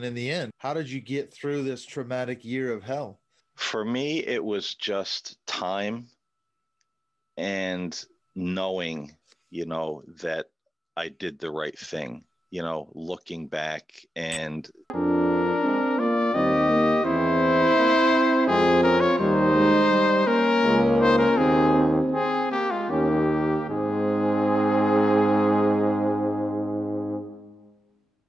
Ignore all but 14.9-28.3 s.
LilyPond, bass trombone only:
\new Staff \with { instrumentName = "Bass trombone" } { \clef bass \time 3/4 \key aes \major \tempo 4 = 81 f,4 r4 ees,4 | e,4 r4 f,4 | ees,4 r4 des,4 | ees,4 r4 ees,4 |
aes,2.~ | aes,2. | }